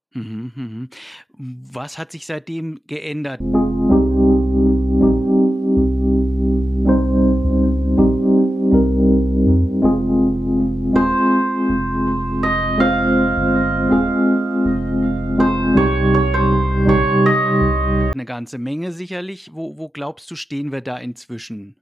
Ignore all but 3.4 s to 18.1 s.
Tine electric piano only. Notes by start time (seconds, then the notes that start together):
Already playing: G#3 C4 F4 G#4
3.53 G#3 C4 F4 G#4
3.89 G3 C4 D#4 G4
5.00 G3 C4 D#4 G4
6.86 G3 C4 D#4 C5
7.97 G3 C4 D#4 G4
8.71 G3 C4 D#4 A#4
9.82 G#3 C4 F4 G#4
10.93 G#3 C4 F4 G#4
12.78 G#3 C4 F4 C5
13.89 G#3 C4 F4 G#4
15.38 G#3 C4 F4 G#4
15.74 C3 G3 D#4 G4
16.85 C3 G3 D#4 G4